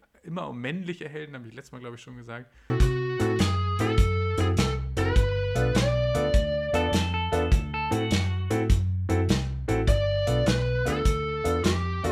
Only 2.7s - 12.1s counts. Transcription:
2.70 F#4
2.80 C3 F#4, kick, closed hi-hat
3.19 A2 C4 E4 F#4 A4, closed hi-hat
3.39 F#2 G#4, snare, closed hi-hat
3.79 A2 C4 E4 F#4 A4, closed hi-hat
3.98 F#2, kick, closed hi-hat
4.38 F#2 C4 E4 F#4 G#4 A4, closed hi-hat
4.57 C2 A4, snare, closed hi-hat
4.96 F#1 C4 E4 F#4 A4 B4, closed hi-hat
5.16 G1, kick, closed hi-hat
5.55 B1 B3 D4 F4 A4, closed hi-hat
5.75 B1 D5, snare, closed hi-hat
6.14 D2 B3 D4 F4 A4, closed hi-hat
6.34 D2, kick, closed hi-hat
6.73 E2 B3 D4 F4 A4, closed hi-hat
6.92 F2, snare, closed hi-hat
7.14 A4
7.32 E2 B3 D4 F4 A4, closed hi-hat
7.52 D2, kick, closed hi-hat
7.74 A4
7.91 A2 C4 E4 F#4 A4, closed hi-hat
8.11 F#2, snare, closed hi-hat
8.50 A2 C4 E4 F#4 A4, closed hi-hat
8.70 F#2, kick, closed hi-hat
9.09 F#2 C4 E4 F#4 A4, closed hi-hat
9.28 C2, snare, closed hi-hat
9.68 A1 C4 E4 F#4 A4, closed hi-hat
9.87 G1 D5, kick, closed hi-hat
10.27 B1 B3 D4 F4 A4, closed hi-hat
10.46 B1 B4, snare, closed hi-hat
10.85 D2 B3 D4 F4 A4, closed hi-hat
11.05 D2, kick, closed hi-hat
11.44 E2 B3 D4 F4 A4, closed hi-hat
11.64 F2 G4, snare, closed hi-hat
12.04 E2 B3 D4 F4 A4, closed hi-hat

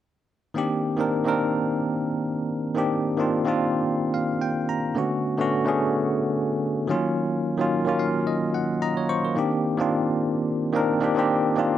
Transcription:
0.54 D#3 A#3 C4 D4 G4
0.97 D#3 A#3 C4 D4 A#4
1.25 D#3 A#3 C4 D4 A#4
2.75 D#3 A#3 C4 D4 G4
3.17 D#3 A#3 C4 D4 F4
3.45 D#3 A#3 C4 D4 F4
4.14 F5
4.41 G5
4.69 A#5
4.95 D3 A3 B3 C#4 F#4
5.37 D3 A3 B3 C#4 F#4
5.65 D3 A3 B3 C#4 G#4
6.87 D#3 F#3 A#3 C#4 F4
7.58 D#3 F#3 A#3 C#4 F4
7.85 D#3 F#3 A#3 C#4 F4
7.99 F5
8.27 D#5
8.54 F#5
8.82 D#5 A#5
8.97 C#5
9.09 C5 C#6
9.25 A#4
9.35 D#3 A#3 C4 D4 G4
9.78 D#3 A#3 C4 D4 F4
10.73 D#3 A#3 C4 D4 A#4
11.00 D#3 A#3 C4 D4 G4
11.15 D#3 A#3 C4 D4 G4
11.55 D#3 A#3 C4 D4 F4

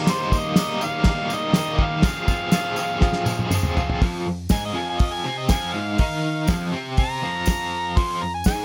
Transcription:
0.07 D#3 G3 A#3 D#4 G4 C5, snare, tambourine, crash
0.32 A#3 D#4 G4, kick, tambourine
0.38 D#5
0.55 G3 A#3 D#4 G4, snare, tambourine, crash
0.80 D#3 G3 A#3 D#4 G4 F5, tambourine
1.04 G3 A#3 D#4 G4, kick, snare, tambourine, crash
1.28 A#3 D#4 G4, tambourine
1.35 D#5
1.52 D#3 G3 A#3 D#4, snare, tambourine, crash
1.57 G4
1.77 A#3 D#4 G4, kick
1.84 F5
2.02 F3 C4 F4 G#4, kick, snare, tambourine, crash
2.27 F4 G#4, kick, tambourine
2.31 C4
2.52 F3 C4 F4 G#4, snare, tambourine, crash
2.76 C4 F4 G#4, tambourine
2.81 F3
2.99 F3 C4 F4 G#4, kick, snare, tambourine
3.13 snare
3.25 C4 F4 G#4, high tom, tambourine
3.39 high tom
3.50 F3 C4 F4 G#4, mid tom, tambourine
3.63 mid tom
3.76 C4 F4 G#4, floor tom, tambourine
3.90 floor tom
4.02 F2 F3, kick, open hi-hat
4.26 F2
4.49 G#2 G#3 G#5, kick, snare, open hi-hat, tambourine
4.65 D#5
4.73 F2 F3
4.78 G#5
4.89 G#5
4.99 D#5, kick, open hi-hat
5.13 G#5
5.24 C3 C4 G#5
5.38 D#5
5.49 F2 F3 G#5, kick, snare, open hi-hat, tambourine
5.72 G#2 G#3 F5
5.98 D#3 D#4, kick, open hi-hat
6.47 F2 F3, kick, snare, open hi-hat, tambourine
6.72 C3 C4
6.97 A#5, kick, open hi-hat
7.22 F2 F3
7.46 kick, snare, open hi-hat, tambourine
7.96 F2 F3 C6, kick, open hi-hat
8.22 F2 A#5
8.34 G#5
8.44 G#2 G#3 G#5, kick, snare, open hi-hat, tambourine

